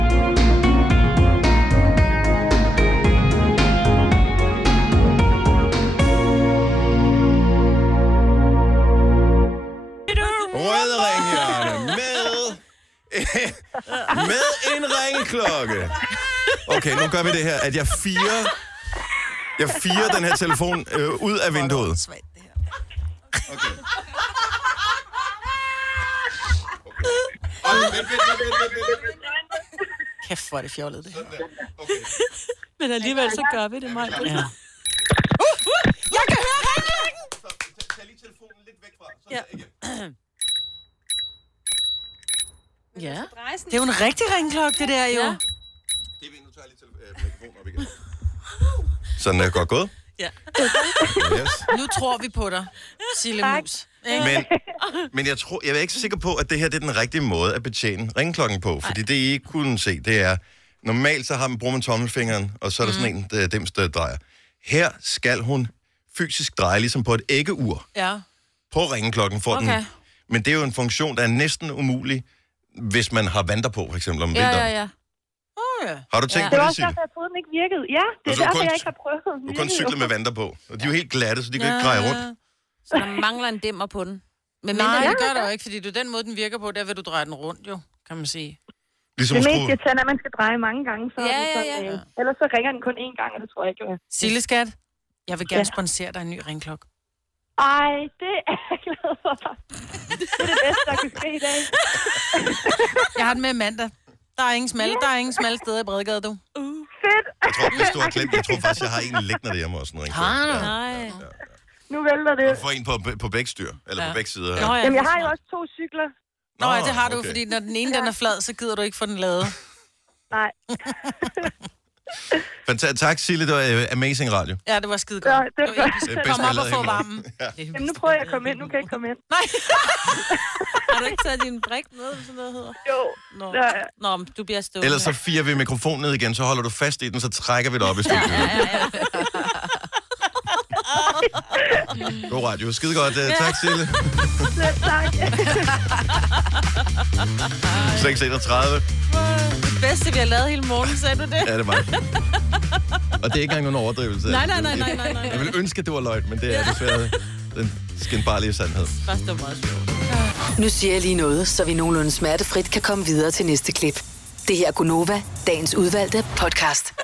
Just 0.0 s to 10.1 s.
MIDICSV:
0, 0, Header, 1, 7, 480
1, 0, Start_track
1, 0, Key_signature, -5, "minor"
1, 0, Tempo, 535714
1, 1768, Time_signature, 4, 2, 24, 8
1, 9033, End_track
2, 0, Start_track
2, 0, Title_t, "Clean electric guitar"
2, 0, Program_c, 0, 27
2, 0, Note_on_c, 0, 65, 96
2, 567, Note_off_c, 0, 65, 0
2, 570, Note_on_c, 0, 66, 91
2, 808, Note_off_c, 0, 66, 0
2, 812, Note_on_c, 0, 65, 91
2, 1257, Note_off_c, 0, 65, 0
2, 1292, Note_on_c, 0, 63, 83
2, 1761, Note_off_c, 0, 63, 0
2, 1772, Note_on_c, 0, 63, 82
2, 2489, Note_on_c, 0, 70, 98
2, 2511, Note_off_c, 0, 63, 0
2, 2728, Note_off_c, 0, 70, 0
2, 2731, Note_on_c, 0, 68, 87
2, 3206, Note_off_c, 0, 68, 0
2, 3210, Note_on_c, 0, 65, 81
2, 3686, Note_off_c, 0, 65, 0
2, 3689, Note_on_c, 0, 66, 86
2, 4168, Note_off_c, 0, 66, 0
2, 4171, Note_on_c, 0, 68, 86
2, 4649, Note_off_c, 0, 68, 0
2, 4652, Note_on_c, 0, 70, 80
2, 5334, Note_off_c, 0, 70, 0
2, 5370, Note_on_c, 0, 73, 79
2, 8453, Note_off_c, 0, 73, 0
2, 9033, End_track
3, 0, Start_track
3, 0, Title_t, "Synth pluck"
3, 0, Program_c, 1, 84
3, 86, Note_on_c, 1, 65, 79
3, 269, Note_off_c, 1, 65, 0
3, 328, Note_on_c, 1, 65, 83
3, 419, Note_off_c, 1, 65, 0
3, 449, Note_on_c, 1, 63, 75
3, 540, Note_off_c, 1, 63, 0
3, 568, Note_on_c, 1, 65, 84
3, 659, Note_off_c, 1, 65, 0
3, 688, Note_on_c, 1, 63, 74
3, 779, Note_off_c, 1, 63, 0
3, 809, Note_on_c, 1, 65, 86
3, 899, Note_off_c, 1, 65, 0
3, 929, Note_on_c, 1, 68, 70
3, 1019, Note_off_c, 1, 68, 0
3, 1049, Note_on_c, 1, 65, 76
3, 1231, Note_off_c, 1, 65, 0
3, 1288, Note_on_c, 1, 65, 83
3, 1470, Note_off_c, 1, 65, 0
3, 1530, Note_on_c, 1, 63, 80
3, 1620, Note_off_c, 1, 63, 0
3, 1649, Note_on_c, 1, 61, 72
3, 1739, Note_off_c, 1, 61, 0
3, 1768, Note_on_c, 1, 63, 97
3, 1859, Note_off_c, 1, 63, 0
3, 1889, Note_on_c, 1, 68, 75
3, 1979, Note_off_c, 1, 68, 0
3, 2008, Note_on_c, 1, 65, 76
3, 2190, Note_off_c, 1, 65, 0
3, 2249, Note_on_c, 1, 65, 87
3, 2340, Note_off_c, 1, 65, 0
3, 2369, Note_on_c, 1, 63, 74
3, 2460, Note_off_c, 1, 63, 0
3, 2487, Note_on_c, 1, 65, 81
3, 2578, Note_off_c, 1, 65, 0
3, 2608, Note_on_c, 1, 63, 73
3, 2699, Note_off_c, 1, 63, 0
3, 2728, Note_on_c, 1, 65, 87
3, 2819, Note_off_c, 1, 65, 0
3, 2848, Note_on_c, 1, 66, 68
3, 2939, Note_off_c, 1, 66, 0
3, 2968, Note_on_c, 1, 65, 76
3, 3150, Note_off_c, 1, 65, 0
3, 3208, Note_on_c, 1, 65, 78
3, 3390, Note_off_c, 1, 65, 0
3, 3449, Note_on_c, 1, 63, 81
3, 3539, Note_off_c, 1, 63, 0
3, 3568, Note_on_c, 1, 61, 71
3, 3659, Note_off_c, 1, 61, 0
3, 3687, Note_on_c, 1, 66, 94
3, 3779, Note_off_c, 1, 66, 0
3, 3808, Note_on_c, 1, 68, 74
3, 3899, Note_off_c, 1, 68, 0
3, 3929, Note_on_c, 1, 65, 78
3, 4110, Note_off_c, 1, 65, 0
3, 4169, Note_on_c, 1, 65, 83
3, 4260, Note_off_c, 1, 65, 0
3, 4288, Note_on_c, 1, 63, 72
3, 4379, Note_off_c, 1, 63, 0
3, 4407, Note_on_c, 1, 65, 78
3, 4499, Note_off_c, 1, 65, 0
3, 4526, Note_on_c, 1, 63, 71
3, 4618, Note_off_c, 1, 63, 0
3, 4646, Note_on_c, 1, 65, 85
3, 4738, Note_off_c, 1, 65, 0
3, 4766, Note_on_c, 1, 66, 73
3, 4858, Note_off_c, 1, 66, 0
3, 4887, Note_on_c, 1, 65, 75
3, 5070, Note_off_c, 1, 65, 0
3, 5128, Note_on_c, 1, 65, 81
3, 5310, Note_off_c, 1, 65, 0
3, 5369, Note_on_c, 1, 58, 71
3, 5404, Note_on_c, 1, 61, 73
3, 5441, Note_on_c, 1, 65, 72
3, 5476, Note_on_c, 1, 70, 72
3, 8452, Note_off_c, 1, 58, 0
3, 8488, Note_off_c, 1, 61, 0
3, 8524, Note_off_c, 1, 65, 0
3, 8560, Note_off_c, 1, 70, 0
3, 9033, End_track
4, 0, Start_track
4, 0, Title_t, "Analog polysynth"
4, 0, Program_c, 2, 90
4, 89, Note_on_c, 2, 58, 74
4, 89, Note_on_c, 2, 60, 68
4, 89, Note_on_c, 2, 61, 68
4, 89, Note_on_c, 2, 65, 84
4, 258, Note_off_c, 2, 58, 0
4, 258, Note_off_c, 2, 60, 0
4, 258, Note_off_c, 2, 61, 0
4, 258, Note_off_c, 2, 65, 0
4, 568, Note_on_c, 2, 58, 74
4, 568, Note_on_c, 2, 61, 67
4, 569, Note_on_c, 2, 60, 69
4, 569, Note_on_c, 2, 65, 82
4, 738, Note_off_c, 2, 58, 0
4, 738, Note_off_c, 2, 60, 0
4, 738, Note_off_c, 2, 61, 0
4, 738, Note_off_c, 2, 65, 0
4, 1048, Note_on_c, 2, 58, 75
4, 1049, Note_on_c, 2, 60, 69
4, 1049, Note_on_c, 2, 61, 71
4, 1049, Note_on_c, 2, 65, 81
4, 1218, Note_off_c, 2, 58, 0
4, 1218, Note_off_c, 2, 60, 0
4, 1218, Note_off_c, 2, 61, 0
4, 1218, Note_off_c, 2, 65, 0
4, 1529, Note_on_c, 2, 58, 74
4, 1529, Note_on_c, 2, 60, 68
4, 1529, Note_on_c, 2, 61, 69
4, 1529, Note_on_c, 2, 63, 82
4, 1698, Note_off_c, 2, 58, 0
4, 1698, Note_off_c, 2, 60, 0
4, 1698, Note_off_c, 2, 61, 0
4, 1698, Note_off_c, 2, 63, 0
4, 2008, Note_on_c, 2, 60, 66
4, 2009, Note_on_c, 2, 56, 77
4, 2009, Note_on_c, 2, 63, 70
4, 2009, Note_on_c, 2, 68, 79
4, 2178, Note_off_c, 2, 56, 0
4, 2178, Note_off_c, 2, 60, 0
4, 2178, Note_off_c, 2, 63, 0
4, 2178, Note_off_c, 2, 68, 0
4, 2486, Note_on_c, 2, 56, 74
4, 2486, Note_on_c, 2, 63, 67
4, 2486, Note_on_c, 2, 68, 82
4, 2487, Note_on_c, 2, 60, 64
4, 2657, Note_off_c, 2, 56, 0
4, 2657, Note_off_c, 2, 60, 0
4, 2657, Note_off_c, 2, 63, 0
4, 2657, Note_off_c, 2, 68, 0
4, 2965, Note_on_c, 2, 56, 76
4, 2966, Note_on_c, 2, 60, 69
4, 2966, Note_on_c, 2, 68, 80
4, 2967, Note_on_c, 2, 63, 69
4, 3136, Note_off_c, 2, 56, 0
4, 3137, Note_off_c, 2, 60, 0
4, 3137, Note_off_c, 2, 63, 0
4, 3137, Note_off_c, 2, 68, 0
4, 3448, Note_on_c, 2, 56, 74
4, 3448, Note_on_c, 2, 63, 67
4, 3449, Note_on_c, 2, 60, 69
4, 3449, Note_on_c, 2, 68, 83
4, 3618, Note_off_c, 2, 56, 0
4, 3618, Note_off_c, 2, 60, 0
4, 3618, Note_off_c, 2, 63, 0
4, 3618, Note_off_c, 2, 68, 0
4, 3928, Note_on_c, 2, 68, 82
4, 3929, Note_on_c, 2, 58, 76
4, 3929, Note_on_c, 2, 61, 69
4, 3929, Note_on_c, 2, 66, 68
4, 4098, Note_off_c, 2, 58, 0
4, 4098, Note_off_c, 2, 61, 0
4, 4098, Note_off_c, 2, 66, 0
4, 4098, Note_off_c, 2, 68, 0
4, 4410, Note_on_c, 2, 58, 74
4, 4410, Note_on_c, 2, 61, 64
4, 4410, Note_on_c, 2, 66, 67
4, 4410, Note_on_c, 2, 70, 81
4, 4578, Note_off_c, 2, 66, 0
4, 4578, Note_off_c, 2, 70, 0
4, 4579, Note_off_c, 2, 58, 0
4, 4579, Note_off_c, 2, 61, 0
4, 4888, Note_on_c, 2, 58, 74
4, 4888, Note_on_c, 2, 66, 69
4, 4889, Note_on_c, 2, 61, 67
4, 4889, Note_on_c, 2, 68, 82
4, 5058, Note_off_c, 2, 58, 0
4, 5058, Note_off_c, 2, 61, 0
4, 5058, Note_off_c, 2, 66, 0
4, 5058, Note_off_c, 2, 68, 0
4, 5369, Note_on_c, 2, 61, 74
4, 5369, Note_on_c, 2, 70, 89
4, 5370, Note_on_c, 2, 58, 82
4, 5370, Note_on_c, 2, 65, 73
4, 8453, Note_off_c, 2, 58, 0
4, 8453, Note_off_c, 2, 61, 0
4, 8453, Note_off_c, 2, 65, 0
4, 8453, Note_off_c, 2, 70, 0
4, 9033, End_track
5, 0, Start_track
5, 0, Title_t, "String machine"
5, 0, Program_c, 3, 50
5, 0, Note_on_c, 3, 49, 83
5, 0, Note_on_c, 3, 53, 78
5, 0, Note_on_c, 3, 58, 75
5, 0, Note_on_c, 3, 60, 76
5, 0, Note_on_c, 3, 65, 89
5, 1733, Note_off_c, 3, 53, 0
5, 1750, Note_off_c, 3, 49, 0
5, 1750, Note_off_c, 3, 58, 0
5, 1750, Note_off_c, 3, 60, 0
5, 1750, Note_off_c, 3, 65, 0
5, 1769, Note_on_c, 3, 51, 75
5, 1769, Note_on_c, 3, 56, 76
5, 1769, Note_on_c, 3, 63, 76
5, 1770, Note_on_c, 3, 48, 82
5, 1770, Note_on_c, 3, 68, 90
5, 3669, Note_off_c, 3, 51, 0
5, 3669, Note_off_c, 3, 63, 0
5, 3670, Note_off_c, 3, 48, 0
5, 3670, Note_off_c, 3, 68, 0
5, 3688, Note_on_c, 3, 58, 77
5, 3689, Note_on_c, 3, 49, 79
5, 3689, Note_on_c, 3, 54, 75
5, 3689, Note_on_c, 3, 66, 90
5, 5333, Note_off_c, 3, 56, 0
5, 5351, Note_off_c, 3, 58, 0
5, 5352, Note_off_c, 3, 49, 0
5, 5352, Note_off_c, 3, 54, 0
5, 5352, Note_off_c, 3, 66, 0
5, 5371, Note_on_c, 3, 58, 76
5, 5372, Note_on_c, 3, 49, 82
5, 5372, Note_on_c, 3, 53, 72
5, 5372, Note_on_c, 3, 61, 76
5, 5372, Note_on_c, 3, 65, 91
5, 8455, Note_off_c, 3, 49, 0
5, 8455, Note_off_c, 3, 53, 0
5, 8455, Note_off_c, 3, 58, 0
5, 8455, Note_off_c, 3, 61, 0
5, 8455, Note_off_c, 3, 65, 0
5, 9033, End_track
6, 0, Start_track
6, 0, Title_t, "Analog synth bass"
6, 0, Program_c, 4, 38
6, 0, Note_on_c, 4, 34, 110
6, 184, Note_off_c, 4, 34, 0
6, 328, Note_on_c, 4, 34, 104
6, 496, Note_off_c, 4, 34, 0
6, 569, Note_on_c, 4, 34, 103
6, 737, Note_off_c, 4, 34, 0
6, 808, Note_on_c, 4, 34, 97
6, 976, Note_off_c, 4, 34, 0
6, 1050, Note_on_c, 4, 41, 92
6, 1217, Note_off_c, 4, 41, 0
6, 1290, Note_on_c, 4, 34, 98
6, 1457, Note_off_c, 4, 34, 0
6, 1530, Note_on_c, 4, 30, 92
6, 1767, Note_on_c, 4, 32, 106
6, 1781, Note_off_c, 4, 30, 0
6, 2104, Note_off_c, 4, 32, 0
6, 2249, Note_on_c, 4, 32, 101
6, 2416, Note_off_c, 4, 32, 0
6, 2488, Note_on_c, 4, 32, 108
6, 2656, Note_off_c, 4, 32, 0
6, 2727, Note_on_c, 4, 32, 98
6, 2968, Note_on_c, 4, 39, 85
6, 2982, Note_off_c, 4, 32, 0
6, 3136, Note_off_c, 4, 39, 0
6, 3208, Note_on_c, 4, 32, 99
6, 3376, Note_off_c, 4, 32, 0
6, 3449, Note_on_c, 4, 29, 78
6, 3616, Note_off_c, 4, 29, 0
6, 3687, Note_on_c, 4, 30, 105
6, 4024, Note_off_c, 4, 30, 0
6, 4169, Note_on_c, 4, 30, 99
6, 4336, Note_off_c, 4, 30, 0
6, 4410, Note_on_c, 4, 30, 105
6, 4577, Note_off_c, 4, 30, 0
6, 4648, Note_on_c, 4, 30, 95
6, 4816, Note_off_c, 4, 30, 0
6, 4890, Note_on_c, 4, 37, 91
6, 5057, Note_off_c, 4, 37, 0
6, 5130, Note_on_c, 4, 30, 97
6, 5297, Note_off_c, 4, 30, 0
6, 5369, Note_on_c, 4, 34, 97
6, 8453, Note_off_c, 4, 34, 0
6, 9033, End_track
7, 0, Start_track
7, 0, Title_t, "Drums"
7, 89, Note_on_c, 9, 42, 61
7, 179, Note_off_c, 9, 42, 0
7, 326, Note_on_c, 9, 42, 61
7, 328, Note_on_c, 9, 38, 104
7, 415, Note_off_c, 9, 42, 0
7, 418, Note_off_c, 9, 38, 0
7, 566, Note_on_c, 9, 42, 59
7, 656, Note_off_c, 9, 42, 0
7, 806, Note_on_c, 9, 42, 68
7, 807, Note_on_c, 9, 36, 94
7, 896, Note_off_c, 9, 42, 0
7, 897, Note_off_c, 9, 36, 0
7, 931, Note_on_c, 9, 47, 66
7, 1021, Note_off_c, 9, 47, 0
7, 1046, Note_on_c, 9, 42, 65
7, 1050, Note_on_c, 9, 36, 88
7, 1136, Note_off_c, 9, 42, 0
7, 1139, Note_off_c, 9, 36, 0
7, 1286, Note_on_c, 9, 38, 99
7, 1287, Note_on_c, 9, 42, 77
7, 1375, Note_off_c, 9, 38, 0
7, 1377, Note_off_c, 9, 42, 0
7, 1528, Note_on_c, 9, 45, 83
7, 1529, Note_on_c, 9, 42, 64
7, 1618, Note_off_c, 9, 42, 0
7, 1618, Note_off_c, 9, 45, 0
7, 1768, Note_on_c, 9, 36, 109
7, 1769, Note_on_c, 9, 42, 69
7, 1857, Note_off_c, 9, 36, 0
7, 1858, Note_off_c, 9, 42, 0
7, 2010, Note_on_c, 9, 42, 61
7, 2100, Note_off_c, 9, 42, 0
7, 2246, Note_on_c, 9, 42, 62
7, 2249, Note_on_c, 9, 38, 102
7, 2336, Note_off_c, 9, 42, 0
7, 2339, Note_off_c, 9, 38, 0
7, 2487, Note_on_c, 9, 42, 58
7, 2576, Note_off_c, 9, 42, 0
7, 2727, Note_on_c, 9, 36, 97
7, 2727, Note_on_c, 9, 42, 66
7, 2816, Note_off_c, 9, 36, 0
7, 2816, Note_off_c, 9, 42, 0
7, 2852, Note_on_c, 9, 47, 67
7, 2941, Note_off_c, 9, 47, 0
7, 2967, Note_on_c, 9, 42, 63
7, 3057, Note_off_c, 9, 42, 0
7, 3205, Note_on_c, 9, 38, 100
7, 3207, Note_on_c, 9, 42, 75
7, 3295, Note_off_c, 9, 38, 0
7, 3296, Note_off_c, 9, 42, 0
7, 3448, Note_on_c, 9, 45, 82
7, 3449, Note_on_c, 9, 42, 61
7, 3538, Note_off_c, 9, 42, 0
7, 3538, Note_off_c, 9, 45, 0
7, 3688, Note_on_c, 9, 36, 106
7, 3688, Note_on_c, 9, 42, 70
7, 3777, Note_off_c, 9, 36, 0
7, 3778, Note_off_c, 9, 42, 0
7, 3930, Note_on_c, 9, 42, 60
7, 4020, Note_off_c, 9, 42, 0
7, 4167, Note_on_c, 9, 42, 59
7, 4169, Note_on_c, 9, 38, 100
7, 4256, Note_off_c, 9, 42, 0
7, 4259, Note_off_c, 9, 38, 0
7, 4407, Note_on_c, 9, 42, 56
7, 4410, Note_on_c, 9, 36, 91
7, 4496, Note_off_c, 9, 42, 0
7, 4500, Note_off_c, 9, 36, 0
7, 4532, Note_on_c, 9, 47, 89
7, 4622, Note_off_c, 9, 47, 0
7, 4648, Note_on_c, 9, 36, 95
7, 4648, Note_on_c, 9, 42, 65
7, 4738, Note_off_c, 9, 36, 0
7, 4738, Note_off_c, 9, 42, 0
7, 4887, Note_on_c, 9, 42, 61
7, 4888, Note_on_c, 9, 45, 85
7, 4890, Note_on_c, 9, 36, 83
7, 4977, Note_off_c, 9, 42, 0
7, 4978, Note_off_c, 9, 45, 0
7, 4980, Note_off_c, 9, 36, 0
7, 5127, Note_on_c, 9, 38, 100
7, 5128, Note_on_c, 9, 42, 75
7, 5217, Note_off_c, 9, 38, 0
7, 5218, Note_off_c, 9, 42, 0
7, 5369, Note_on_c, 9, 36, 95
7, 5370, Note_on_c, 9, 49, 79
7, 5459, Note_off_c, 9, 36, 0
7, 5459, Note_off_c, 9, 49, 0
7, 9033, End_track
0, 0, End_of_file